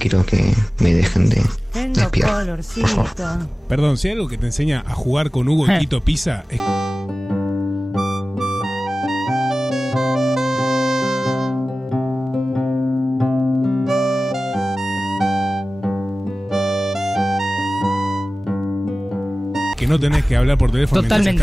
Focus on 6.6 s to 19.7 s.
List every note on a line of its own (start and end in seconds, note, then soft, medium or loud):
6.60 7.07 G4 loud
6.66 7.28 G2 medium
7.09 9.02 D4 medium
7.30 7.93 G2 medium
7.94 8.59 G2 medium
7.94 8.17 D6 medium
8.37 9.23 B3 medium
8.37 8.61 D6 medium
8.61 9.23 G2 medium
8.61 8.89 A#5 medium
8.87 9.06 G5 medium
9.03 9.23 D4 medium
9.08 9.30 A#5 medium
9.27 9.92 C3 medium
9.27 9.54 G5 medium
9.52 9.71 D5 medium
9.70 11.66 C4 medium
9.70 9.92 C#5 medium
9.92 10.58 C3 medium
9.92 10.17 C5 medium
10.16 10.36 D5 medium
10.37 11.63 C5 loud
10.58 11.23 C3 medium
11.02 13.63 G3 medium
11.25 11.87 C3 medium
11.68 11.87 C4 medium
11.91 12.54 C3 medium
12.34 14.29 C4 medium
12.55 13.19 C3 medium
13.20 13.86 C3 medium
13.64 16.26 G3 medium
13.87 14.49 C3 medium
13.87 14.30 D5 loud
14.31 14.50 C4 medium
14.31 14.56 F5 medium
14.54 15.19 G2 medium
14.54 14.75 G5 loud
14.77 15.18 A#5 medium
14.97 16.94 D4 medium
15.19 15.83 G2 medium
15.19 15.60 G5 loud
15.83 16.49 G2 medium
16.27 17.13 B3 medium
16.51 17.13 G2 medium
16.51 16.93 D5 medium
16.94 17.58 D4 medium
16.94 17.17 F5 medium
17.16 17.80 G2 medium
17.16 17.37 G5 loud
17.39 17.81 A#5 loud
17.58 19.53 D4 medium
17.81 18.45 G2 medium
17.81 18.23 B5 medium
18.47 19.10 G2 medium
18.87 19.73 B3 medium
19.11 19.73 G2 medium
19.55 19.73 D4 medium
19.55 19.73 A#5 loud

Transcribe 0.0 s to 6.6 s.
Quiero que me dejen de, Perdón, si hay algo que te enseña a jugar con Hugo y Tito Pizza es